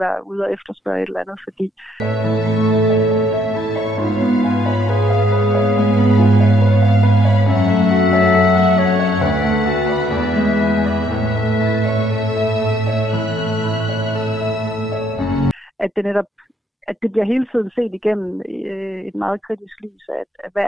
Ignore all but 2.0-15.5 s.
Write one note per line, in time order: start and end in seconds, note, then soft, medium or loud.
2.00 2.20 A2 soft
2.00 3.95 A2 soft
2.00 2.46 A3 soft
2.00 3.95 A3 soft
2.00 2.68 E4 soft
2.00 3.11 A4 soft
2.00 2.26 B4 soft
2.00 2.02 C#5 soft
2.00 2.37 C#5 soft
2.00 3.32 E5 soft
2.00 3.95 E5 soft
2.00 2.25 E5 soft
2.24 2.59 E3 soft
2.24 3.54 A4 medium
2.24 2.44 A5 soft
2.46 2.80 A3 soft
2.46 2.67 C#6 soft
2.67 3.02 E4 soft
2.67 2.89 A5 soft
2.88 3.24 C#5 soft
2.88 3.10 E5 soft
3.10 3.46 A4 soft
3.10 3.32 C#5 soft
3.32 3.54 E5 soft
3.32 3.68 E5 soft
3.54 4.00 E4 soft
3.54 3.90 A4 soft
3.54 3.76 A5 soft
3.76 3.98 C#5 soft
3.76 3.99 C#6 soft
3.98 5.72 G#2 soft
3.98 7.48 G#2 soft
3.98 7.48 B3 soft
3.98 4.90 F4 medium
3.98 4.20 C#5 soft
3.98 7.44 F5 soft
4.20 4.57 B3 soft
4.20 4.43 F5 soft
4.42 4.79 F4 soft
4.42 4.65 G#5 soft
4.65 5.01 C#5 soft
4.65 4.88 B5 soft
4.87 6.62 G#4 medium
4.87 5.24 B4 soft
4.87 5.10 G#5 soft
5.10 5.32 F5 soft
5.10 5.46 F5 soft
5.31 5.67 B4 soft
5.31 5.54 C#5 soft
5.54 5.89 C#5 soft
5.54 5.76 F5 soft
5.76 6.11 G#3 soft
5.76 5.96 G#5 soft
5.97 6.32 B3 soft
5.97 6.19 B5 soft
6.18 6.53 F4 soft
6.18 6.40 G#5 soft
6.40 6.75 C#5 soft
6.40 6.61 F5 soft
6.61 6.96 B4 soft
6.61 6.83 C#5 soft
6.82 7.17 F5 soft
6.82 7.05 F5 soft
7.03 7.38 B4 soft
7.03 7.26 G#5 soft
7.25 7.47 C#5 soft
7.25 7.48 B5 soft
7.46 9.17 F#2 medium
7.46 9.22 F#2 medium
7.46 10.07 A3 soft
7.46 7.67 C#5 soft
7.46 8.80 E5 medium
7.46 10.07 F#5 soft
7.68 8.04 A3 soft
7.68 7.91 E5 soft
7.90 8.26 F#4 soft
7.90 8.13 F#5 soft
8.12 8.48 C#5 soft
8.12 8.34 A5 soft
8.34 8.69 A4 soft
8.34 8.56 F#5 soft
8.56 8.78 E5 soft
8.56 8.91 F#5 soft
8.78 9.13 A4 soft
8.78 9.00 C#5 soft
8.78 9.23 C#5 medium
8.98 9.21 C#5 soft
8.98 9.21 E5 soft
9.20 10.08 D2 soft
9.20 10.09 D2 soft
9.20 11.10 B4 medium
9.20 9.41 D5 soft
9.41 9.79 A3 soft
9.41 9.65 F#5 soft
9.66 10.02 F#4 soft
9.66 9.88 A5 soft
9.87 10.11 D5 soft
9.87 10.10 B5 soft
10.11 11.07 E2 soft
10.11 11.10 E2 soft
10.11 11.10 G#3 soft
10.11 10.33 D5 soft
10.11 14.95 E5 soft
10.35 10.75 G#3 soft
10.35 10.59 E5 soft
10.60 11.00 E4 soft
10.60 10.85 G#5 soft
10.84 11.10 D5 soft
10.84 11.10 B5 soft
11.10 14.91 A2 soft
11.10 13.08 A2 soft
11.10 14.95 A3 soft
11.10 12.11 B4 medium
11.10 11.34 C#5 soft
11.34 11.76 A3 soft
11.34 11.60 E5 soft
11.60 12.01 E4 soft
11.60 11.85 A5 soft
11.85 12.25 C#5 soft
11.85 12.11 C#6 soft
12.09 14.14 A4 soft
12.09 12.51 A4 soft
12.09 13.08 E6 soft
12.36 12.76 E5 soft
12.61 13.02 A4 soft
12.87 13.28 C#5 soft
13.12 13.54 E3 soft
13.12 14.15 F#6 soft
13.39 13.80 A3 soft
13.64 14.04 E4 soft
13.89 14.30 C#5 soft
14.14 14.56 A4 soft
14.14 15.17 E6 soft
14.41 14.82 E5 soft
14.67 15.08 A4 soft
14.92 15.17 C#5 soft
15.17 15.51 F#1 soft
15.17 15.51 F#2 soft
15.17 15.51 C#4 soft
15.17 15.51 A4 soft
15.17 15.51 F#5 soft